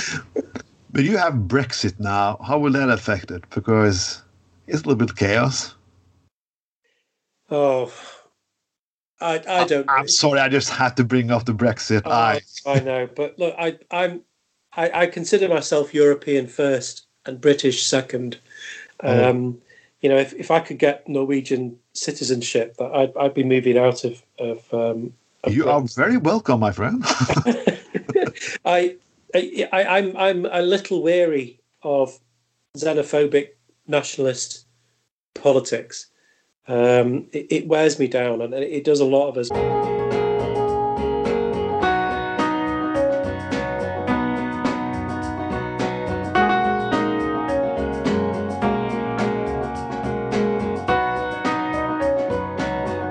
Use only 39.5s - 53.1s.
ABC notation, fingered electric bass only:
X:1
M:4/4
L:1/16
Q:"Swing 16ths" 1/4=106
K:B
V:1 name="Fingered electric bass" clef=bass
B,,,3 B,,,3 A,,,4 C,,4 F,,,2 | B,,,3 G,,,6- G,,, F,,,2 C,,2 F,,,2 | B,,,3 E,,,3 F,,,4 B,,,4 F,,,2 | B,,,3 A,,,6- A,,, C,,2 F,,2 F,,,2 |
B,,,3 A,,,3 C,,4 B,,,4 F,,,2 | B,,,3 G,,,6- G,,, F,,,2 C,,2 F,,,2 |]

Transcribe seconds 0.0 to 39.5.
but you have Brexit now. How will that affect it? Because it's a little bit chaos. Oh, I I don't. I, am sorry. I just had to bring up the Brexit. Oh, I I know, but look, I I'm I, I consider myself European first and British second. Oh. Um, You know, if, if I could get Norwegian citizenship, I'd, I'd be moving out of. of, um, of you Britain. are very welcome, my friend. I, I, I'm I'm a little weary of xenophobic nationalist politics. Um, it, it, wears me down, and it does a lot of us.